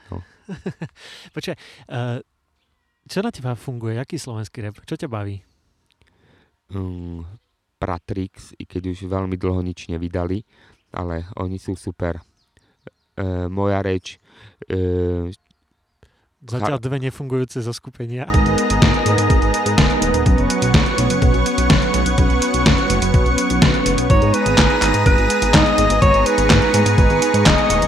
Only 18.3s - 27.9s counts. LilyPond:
<<
  \new Staff \with { instrumentName = "Analog synth pad" } { \time 4/4 \key gis \minor \tempo 4 = 125 << { <b ais''>1 | <cis'' cis'''>1~ | <cis'' cis'''>1 | dis'''1 |
cis'''1 | } \\ { <gis' dis''>1 | fis''1~ | fis''1 | <gis' ais''>1~ |
<gis' ais''>1 | } >> }
  \new Staff \with { instrumentName = "Alto saxophone" } { \time 4/4 \key gis \minor r1 | r1 | r1 | cis''8 b'4. b'4 dis''4 |
cis''8 b'4. b'4 dis''4 | }
  \new Staff \with { instrumentName = "Analog polysynth" } { \time 4/4 \key gis \minor <gis b dis' ais'>4. <gis b dis' ais'>2~ <gis b dis' ais'>8 | <fis b cis' b'>4. <fis b cis' b'>2~ <fis b cis' b'>8 | <fis b cis' b'>4. <fis b cis' b'>2~ <fis b cis' b'>8 | <gis b dis' ais''>4. <gis b dis' ais''>2~ <gis b dis' ais''>8 |
<gis b dis' ais''>4. <gis b dis' ais''>2~ <gis b dis' ais''>8 | }
  \new Staff \with { instrumentName = "Analog synth bass" } { \clef bass \time 4/4 \key gis \minor gis,,16 gis,,16 r16 gis,,16 gis,16 r16 gis,16 gis,16 gis,,16 gis,,16 r16 gis,16 dis,,16 r16 dis,,16 dis,,16 | b,,16 fis,,16 r16 b,,16 b,,16 r16 b,,16 fis,,16 b,,16 b,,16 r16 b,,16 fis,,16 r16 b,,16 b,,16 | b,,16 b,,16 r16 b,,16 fis,,16 r16 fis,,16 fis,,16 b,,16 b,,16 r16 b,,16 b,,16 r16 fis,,16 b,,16 | gis,,16 gis,16 r16 gis,,16 gis,,16 r16 gis,,16 gis,16 gis,,16 gis,,16 r16 gis,,16 gis,16 r16 gis,,16 gis,,16 |
gis,,16 gis,,16 r16 gis,,16 gis,16 r16 gis,16 gis,16 gis,,16 gis,,16 r16 gis,16 dis,,16 r16 dis,,16 dis,,16 | }
  \new DrumStaff \with { instrumentName = "Drums" } \drummode { \time 4/4 <hh bd>16 hh16 hh16 hh16 <hh bd sn>16 hh16 hh16 hh16 <hh bd>16 hh16 hh16 hh16 <hh bd sn>16 hh16 hh16 hh16 | <hh bd>16 hh16 hh16 hh16 <hh bd sn>16 hh16 hh16 hh16 <hh bd>16 hh16 hh16 hh16 <hh bd sn>16 hh16 hh16 hh16 | <hh bd>16 hh16 hh16 hh16 <hh bd sn>16 hh16 hh16 hh16 <hh bd>16 hh16 hh16 hh16 <hh bd sn>16 hh16 hh16 hh16 | <hh bd>16 hh16 hh16 hh16 <hc hh bd sn>16 hh16 <hc hh>16 hh16 <hh bd>16 hh16 hh16 hh16 <hc hh bd sn>16 hh16 hh16 hh16 |
<hh bd>16 hh16 hh16 hh16 <hc hh bd sn>16 hh16 hh16 hh16 <hh bd>16 hh16 hh16 hh16 <hc hh bd sn>16 hh16 hh16 hh16 | }
>>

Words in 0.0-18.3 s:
No. počúvaj, uh, čo na teba funguje? Aký slovenský rap? Čo ťa baví? Um, Pratrix, i keď už veľmi dlho nič nevydali, ale oni sú super. E, moja reč, e, Zatiaľ dve nefungujúce zoskupenia.